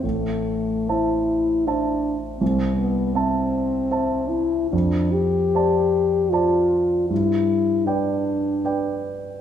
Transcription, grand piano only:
X:1
M:3/4
L:1/8
Q:1/4=78
K:Am
V:1 name="Grand piano"
A,,,2 [cea]2 [cea]2 | C,,2 [cea]2 [cea]2 | F,,2 [cda]2 [cda]2 | G,,2 [Bdg]2 [Bdg]2 |]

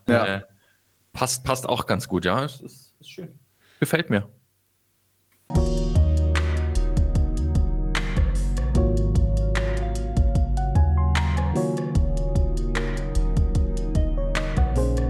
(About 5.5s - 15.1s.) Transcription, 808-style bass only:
X:1
M:4/4
L:1/16
Q:"Swing 16ths" 1/4=75
K:Ebm
V:1 name="808-style bass" clef=bass
E,,,2 E,,4 E,,, E,,,2 E,, E,,,3 G,,,2 B,,, | A,,,2 A,,,4- A,,, A,,,3 E,,4 z2 | E,,,2 E,,,4 E,,, E,,,3 E,,,3 B,,,3 |]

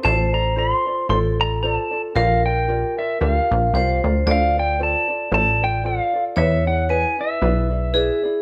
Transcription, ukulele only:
X:1
M:4/4
L:1/8
Q:"Swing" 1/4=114
K:Dm
V:1 name="Ukulele"
[FAcd] [FAd] [FAcd] [FAd] [FAcd] [FAd] [FAcd] [FAd] | [FGBd] [FBd] [FGBd] [FBd] [FGBd] [FBd] [FGBd] [FBd] | [FAcd] [FAd] [FAcd] [FAd] [FAcd] [FAd] [FAcd] [FAd] | [E^G=Bd] [EGd] [EGBd] [EGd] [EGBd] [EGd] [EGBd] [EGd] |]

